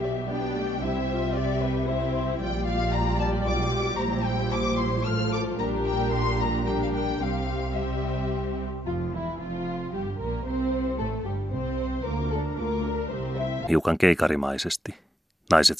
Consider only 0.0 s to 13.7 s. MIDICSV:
0, 0, Header, 1, 6, 480
1, 0, Start_track
1, 0, Tempo, 527241
1, 748, Time_signature, 3, 2, 24, 8
1, 4110, Tempo, 542005
1, 8430, Tempo, 530035
1, 12306, End_track
2, 0, Start_track
2, 0, Title_t, "Violin section"
2, 0, Program_c, 0, 48
2, 32, Note_on_c, 0, 74, 58
2, 105, Note_off_c, 0, 74, 0
2, 276, Note_on_c, 0, 79, 73
2, 743, Note_off_c, 0, 79, 0
2, 749, Note_on_c, 0, 76, 78
2, 1230, Note_off_c, 0, 76, 0
2, 1231, Note_on_c, 0, 74, 90
2, 1470, Note_off_c, 0, 74, 0
2, 1472, Note_on_c, 0, 71, 79
2, 1709, Note_on_c, 0, 72, 73
2, 1710, Note_off_c, 0, 71, 0
2, 2185, Note_on_c, 0, 79, 92
2, 2187, Note_off_c, 0, 72, 0
2, 2420, Note_off_c, 0, 79, 0
2, 2425, Note_on_c, 0, 77, 96
2, 2660, Note_off_c, 0, 77, 0
2, 2667, Note_on_c, 0, 82, 100
2, 2906, Note_off_c, 0, 82, 0
2, 2912, Note_on_c, 0, 81, 88
2, 2985, Note_off_c, 0, 81, 0
2, 3154, Note_on_c, 0, 86, 104
2, 3620, Note_off_c, 0, 86, 0
2, 3624, Note_on_c, 0, 82, 94
2, 3867, Note_off_c, 0, 82, 0
2, 3867, Note_on_c, 0, 79, 103
2, 4111, Note_off_c, 0, 79, 0
2, 4117, Note_on_c, 0, 86, 110
2, 4351, Note_on_c, 0, 84, 92
2, 4352, Note_off_c, 0, 86, 0
2, 4587, Note_off_c, 0, 84, 0
2, 4589, Note_on_c, 0, 89, 92
2, 4825, Note_off_c, 0, 89, 0
2, 4828, Note_on_c, 0, 86, 94
2, 4899, Note_off_c, 0, 86, 0
2, 5063, Note_on_c, 0, 82, 88
2, 5134, Note_off_c, 0, 82, 0
2, 5299, Note_on_c, 0, 79, 86
2, 5531, Note_off_c, 0, 79, 0
2, 5535, Note_on_c, 0, 84, 100
2, 5769, Note_off_c, 0, 84, 0
2, 5783, Note_on_c, 0, 82, 85
2, 6018, Note_off_c, 0, 82, 0
2, 6020, Note_on_c, 0, 79, 82
2, 6137, Note_off_c, 0, 79, 0
2, 6152, Note_on_c, 0, 77, 75
2, 6196, Note_off_c, 0, 77, 0
2, 6264, Note_on_c, 0, 79, 81
2, 6497, Note_off_c, 0, 79, 0
2, 6498, Note_on_c, 0, 77, 81
2, 6985, Note_off_c, 0, 77, 0
2, 6994, Note_on_c, 0, 76, 67
2, 7721, Note_off_c, 0, 76, 0
2, 7964, Note_on_c, 0, 65, 50
2, 8182, Note_off_c, 0, 65, 0
2, 8201, Note_on_c, 0, 64, 45
2, 8436, Note_off_c, 0, 64, 0
2, 8437, Note_on_c, 0, 65, 55
2, 8908, Note_off_c, 0, 65, 0
2, 8922, Note_on_c, 0, 67, 47
2, 9160, Note_off_c, 0, 67, 0
2, 9163, Note_on_c, 0, 70, 55
2, 9396, Note_off_c, 0, 70, 0
2, 9400, Note_on_c, 0, 72, 56
2, 9876, Note_on_c, 0, 69, 58
2, 9880, Note_off_c, 0, 72, 0
2, 10114, Note_off_c, 0, 69, 0
2, 10116, Note_on_c, 0, 67, 47
2, 10358, Note_on_c, 0, 72, 58
2, 10360, Note_off_c, 0, 67, 0
2, 10832, Note_off_c, 0, 72, 0
2, 10840, Note_on_c, 0, 86, 44
2, 11066, Note_off_c, 0, 86, 0
2, 11079, Note_on_c, 0, 82, 45
2, 11321, Note_off_c, 0, 82, 0
2, 11322, Note_on_c, 0, 86, 46
2, 11559, Note_on_c, 0, 82, 43
2, 11560, Note_off_c, 0, 86, 0
2, 11796, Note_off_c, 0, 82, 0
2, 11796, Note_on_c, 0, 76, 40
2, 12017, Note_off_c, 0, 76, 0
2, 12033, Note_on_c, 0, 79, 39
2, 12272, Note_off_c, 0, 79, 0
2, 12277, Note_on_c, 0, 81, 52
2, 12306, Note_off_c, 0, 81, 0
2, 12306, End_track
3, 0, Start_track
3, 0, Title_t, "Violin section"
3, 0, Program_c, 1, 48
3, 0, Note_on_c, 1, 67, 61
3, 0, Note_on_c, 1, 76, 57
3, 268, Note_on_c, 1, 74, 55
3, 269, Note_off_c, 1, 76, 0
3, 748, Note_off_c, 1, 74, 0
3, 753, Note_on_c, 1, 72, 60
3, 1222, Note_off_c, 1, 72, 0
3, 1234, Note_on_c, 1, 76, 64
3, 1672, Note_off_c, 1, 67, 0
3, 1703, Note_off_c, 1, 76, 0
3, 1714, Note_on_c, 1, 67, 54
3, 1714, Note_on_c, 1, 76, 62
3, 2173, Note_off_c, 1, 67, 0
3, 2180, Note_off_c, 1, 76, 0
3, 2182, Note_on_c, 1, 74, 80
3, 2184, Note_on_c, 1, 67, 71
3, 3587, Note_off_c, 1, 74, 0
3, 3625, Note_on_c, 1, 72, 83
3, 4550, Note_off_c, 1, 67, 0
3, 4589, Note_on_c, 1, 69, 68
3, 5024, Note_off_c, 1, 72, 0
3, 5028, Note_off_c, 1, 69, 0
3, 5059, Note_on_c, 1, 67, 77
3, 5059, Note_on_c, 1, 70, 78
3, 5977, Note_off_c, 1, 67, 0
3, 5978, Note_off_c, 1, 70, 0
3, 6012, Note_on_c, 1, 67, 62
3, 6014, Note_on_c, 1, 70, 58
3, 6486, Note_off_c, 1, 67, 0
3, 6487, Note_off_c, 1, 70, 0
3, 6501, Note_on_c, 1, 67, 57
3, 6503, Note_off_c, 1, 67, 0
3, 6503, Note_on_c, 1, 67, 54
3, 6971, Note_off_c, 1, 67, 0
3, 6981, Note_on_c, 1, 67, 63
3, 6984, Note_off_c, 1, 67, 0
3, 6984, Note_on_c, 1, 67, 62
3, 7762, Note_off_c, 1, 67, 0
3, 7963, Note_on_c, 1, 65, 60
3, 8033, Note_off_c, 1, 65, 0
3, 8198, Note_on_c, 1, 64, 55
3, 8430, Note_off_c, 1, 64, 0
3, 8430, Note_on_c, 1, 65, 64
3, 8905, Note_off_c, 1, 65, 0
3, 8912, Note_on_c, 1, 67, 53
3, 9150, Note_off_c, 1, 67, 0
3, 9153, Note_on_c, 1, 70, 56
3, 9391, Note_off_c, 1, 70, 0
3, 9392, Note_on_c, 1, 72, 65
3, 9866, Note_off_c, 1, 72, 0
3, 9870, Note_on_c, 1, 69, 69
3, 9943, Note_off_c, 1, 69, 0
3, 10111, Note_on_c, 1, 67, 53
3, 10183, Note_off_c, 1, 67, 0
3, 10356, Note_on_c, 1, 72, 65
3, 10831, Note_off_c, 1, 72, 0
3, 10831, Note_on_c, 1, 70, 75
3, 11075, Note_on_c, 1, 69, 71
3, 11078, Note_off_c, 1, 70, 0
3, 11147, Note_off_c, 1, 69, 0
3, 11318, Note_on_c, 1, 70, 78
3, 11785, Note_off_c, 1, 70, 0
3, 11788, Note_on_c, 1, 72, 64
3, 12027, Note_on_c, 1, 76, 68
3, 12029, Note_off_c, 1, 72, 0
3, 12258, Note_on_c, 1, 77, 79
3, 12269, Note_off_c, 1, 76, 0
3, 12306, Note_off_c, 1, 77, 0
3, 12306, End_track
4, 0, Start_track
4, 0, Title_t, "Viola section"
4, 0, Program_c, 2, 48
4, 0, Note_on_c, 2, 55, 55
4, 0, Note_on_c, 2, 67, 61
4, 260, Note_off_c, 2, 67, 0
4, 266, Note_on_c, 2, 62, 59
4, 268, Note_off_c, 2, 55, 0
4, 269, Note_on_c, 2, 59, 64
4, 509, Note_off_c, 2, 59, 0
4, 513, Note_on_c, 2, 57, 57
4, 747, Note_off_c, 2, 62, 0
4, 749, Note_on_c, 2, 55, 58
4, 751, Note_off_c, 2, 57, 0
4, 752, Note_on_c, 2, 64, 65
4, 987, Note_on_c, 2, 65, 59
4, 991, Note_off_c, 2, 64, 0
4, 1228, Note_on_c, 2, 67, 59
4, 1229, Note_off_c, 2, 65, 0
4, 1689, Note_off_c, 2, 55, 0
4, 1707, Note_off_c, 2, 67, 0
4, 1709, Note_on_c, 2, 64, 60
4, 1710, Note_on_c, 2, 60, 65
4, 2187, Note_off_c, 2, 60, 0
4, 2187, Note_off_c, 2, 64, 0
4, 2188, Note_on_c, 2, 65, 66
4, 2189, Note_on_c, 2, 55, 71
4, 3590, Note_off_c, 2, 65, 0
4, 3626, Note_on_c, 2, 64, 66
4, 4551, Note_off_c, 2, 64, 0
4, 4552, Note_off_c, 2, 55, 0
4, 4584, Note_on_c, 2, 65, 73
4, 4587, Note_on_c, 2, 53, 65
4, 5025, Note_off_c, 2, 65, 0
4, 5027, Note_off_c, 2, 53, 0
4, 5058, Note_on_c, 2, 62, 63
4, 5060, Note_on_c, 2, 55, 71
4, 5977, Note_off_c, 2, 62, 0
4, 5978, Note_off_c, 2, 55, 0
4, 6014, Note_on_c, 2, 55, 65
4, 6014, Note_on_c, 2, 62, 63
4, 6488, Note_off_c, 2, 55, 0
4, 6488, Note_off_c, 2, 62, 0
4, 6501, Note_on_c, 2, 55, 53
4, 6502, Note_on_c, 2, 60, 54
4, 6977, Note_off_c, 2, 55, 0
4, 6978, Note_off_c, 2, 60, 0
4, 6988, Note_on_c, 2, 55, 68
4, 6989, Note_on_c, 2, 60, 66
4, 7764, Note_off_c, 2, 55, 0
4, 7764, Note_off_c, 2, 60, 0
4, 7956, Note_on_c, 2, 53, 48
4, 8178, Note_off_c, 2, 53, 0
4, 8195, Note_on_c, 2, 52, 49
4, 8433, Note_off_c, 2, 52, 0
4, 8437, Note_on_c, 2, 53, 56
4, 8918, Note_off_c, 2, 53, 0
4, 8921, Note_on_c, 2, 55, 57
4, 8993, Note_off_c, 2, 55, 0
4, 9164, Note_on_c, 2, 58, 53
4, 9397, Note_off_c, 2, 58, 0
4, 9407, Note_on_c, 2, 60, 61
4, 9874, Note_off_c, 2, 60, 0
4, 9877, Note_on_c, 2, 57, 63
4, 10114, Note_off_c, 2, 57, 0
4, 10120, Note_on_c, 2, 55, 52
4, 10357, Note_off_c, 2, 55, 0
4, 10358, Note_on_c, 2, 60, 60
4, 10832, Note_off_c, 2, 60, 0
4, 10847, Note_on_c, 2, 65, 45
4, 10848, Note_on_c, 2, 58, 44
4, 11069, Note_off_c, 2, 65, 0
4, 11070, Note_off_c, 2, 58, 0
4, 11082, Note_on_c, 2, 62, 40
4, 11082, Note_on_c, 2, 70, 43
4, 11321, Note_on_c, 2, 58, 46
4, 11322, Note_on_c, 2, 65, 43
4, 11323, Note_off_c, 2, 62, 0
4, 11323, Note_off_c, 2, 70, 0
4, 11558, Note_on_c, 2, 70, 44
4, 11559, Note_on_c, 2, 62, 47
4, 11560, Note_off_c, 2, 58, 0
4, 11560, Note_off_c, 2, 65, 0
4, 11796, Note_off_c, 2, 70, 0
4, 11797, Note_off_c, 2, 62, 0
4, 11798, Note_on_c, 2, 60, 43
4, 11798, Note_on_c, 2, 67, 46
4, 12018, Note_off_c, 2, 60, 0
4, 12018, Note_off_c, 2, 67, 0
4, 12032, Note_on_c, 2, 72, 45
4, 12035, Note_on_c, 2, 64, 41
4, 12271, Note_off_c, 2, 72, 0
4, 12272, Note_off_c, 2, 64, 0
4, 12273, Note_on_c, 2, 57, 52
4, 12276, Note_on_c, 2, 65, 50
4, 12306, Note_off_c, 2, 57, 0
4, 12306, Note_off_c, 2, 65, 0
4, 12306, End_track
5, 0, Start_track
5, 0, Title_t, "Cello section"
5, 0, Program_c, 3, 48
5, 0, Note_on_c, 3, 47, 66
5, 719, Note_off_c, 3, 47, 0
5, 750, Note_on_c, 3, 48, 75
5, 2187, Note_off_c, 3, 48, 0
5, 2188, Note_on_c, 3, 46, 72
5, 3109, Note_off_c, 3, 46, 0
5, 3145, Note_on_c, 3, 47, 75
5, 3626, Note_off_c, 3, 47, 0
5, 3626, Note_on_c, 3, 46, 81
5, 4568, Note_off_c, 3, 46, 0
5, 4585, Note_on_c, 3, 45, 71
5, 5058, Note_on_c, 3, 46, 79
5, 5059, Note_off_c, 3, 45, 0
5, 6460, Note_off_c, 3, 46, 0
5, 6496, Note_on_c, 3, 48, 67
5, 7752, Note_off_c, 3, 48, 0
5, 7958, Note_on_c, 3, 41, 56
5, 8179, Note_off_c, 3, 41, 0
5, 8199, Note_on_c, 3, 40, 51
5, 8431, Note_on_c, 3, 41, 51
5, 8435, Note_off_c, 3, 40, 0
5, 8905, Note_off_c, 3, 41, 0
5, 8917, Note_on_c, 3, 43, 48
5, 9153, Note_off_c, 3, 43, 0
5, 9153, Note_on_c, 3, 46, 54
5, 9391, Note_off_c, 3, 46, 0
5, 9397, Note_on_c, 3, 48, 66
5, 9868, Note_off_c, 3, 48, 0
5, 9875, Note_on_c, 3, 45, 61
5, 10115, Note_on_c, 3, 43, 47
5, 10119, Note_off_c, 3, 45, 0
5, 10354, Note_off_c, 3, 43, 0
5, 10359, Note_on_c, 3, 48, 56
5, 10840, Note_on_c, 3, 38, 58
5, 10842, Note_off_c, 3, 48, 0
5, 11266, Note_off_c, 3, 38, 0
5, 11320, Note_on_c, 3, 38, 55
5, 11740, Note_off_c, 3, 38, 0
5, 11799, Note_on_c, 3, 36, 57
5, 12217, Note_off_c, 3, 36, 0
5, 12270, Note_on_c, 3, 45, 59
5, 12306, Note_off_c, 3, 45, 0
5, 12306, End_track
6, 0, Start_track
6, 0, Title_t, "Double bass section"
6, 0, Program_c, 4, 48
6, 0, Note_on_c, 4, 35, 64
6, 723, Note_off_c, 4, 35, 0
6, 750, Note_on_c, 4, 36, 65
6, 2185, Note_on_c, 4, 34, 77
6, 2187, Note_off_c, 4, 36, 0
6, 3108, Note_off_c, 4, 34, 0
6, 3141, Note_on_c, 4, 35, 73
6, 3622, Note_on_c, 4, 34, 78
6, 3624, Note_off_c, 4, 35, 0
6, 4566, Note_off_c, 4, 34, 0
6, 4585, Note_on_c, 4, 33, 69
6, 5059, Note_off_c, 4, 33, 0
6, 5059, Note_on_c, 4, 34, 74
6, 6461, Note_off_c, 4, 34, 0
6, 6498, Note_on_c, 4, 36, 68
6, 7753, Note_off_c, 4, 36, 0
6, 7958, Note_on_c, 4, 29, 52
6, 8179, Note_off_c, 4, 29, 0
6, 8193, Note_on_c, 4, 28, 47
6, 8428, Note_on_c, 4, 29, 48
6, 8432, Note_off_c, 4, 28, 0
6, 8904, Note_off_c, 4, 29, 0
6, 8912, Note_on_c, 4, 31, 53
6, 9147, Note_on_c, 4, 34, 54
6, 9150, Note_off_c, 4, 31, 0
6, 9388, Note_off_c, 4, 34, 0
6, 9389, Note_on_c, 4, 36, 58
6, 9864, Note_off_c, 4, 36, 0
6, 9871, Note_on_c, 4, 33, 57
6, 10114, Note_on_c, 4, 31, 47
6, 10117, Note_off_c, 4, 33, 0
6, 10354, Note_off_c, 4, 31, 0
6, 10354, Note_on_c, 4, 36, 53
6, 10840, Note_off_c, 4, 36, 0
6, 10842, Note_on_c, 4, 38, 62
6, 11267, Note_off_c, 4, 38, 0
6, 11323, Note_on_c, 4, 38, 50
6, 11741, Note_off_c, 4, 38, 0
6, 11798, Note_on_c, 4, 36, 58
6, 12216, Note_off_c, 4, 36, 0
6, 12271, Note_on_c, 4, 33, 60
6, 12306, Note_off_c, 4, 33, 0
6, 12306, End_track
0, 0, End_of_file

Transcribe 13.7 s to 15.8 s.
hiukan keikarimaisesti. Naiset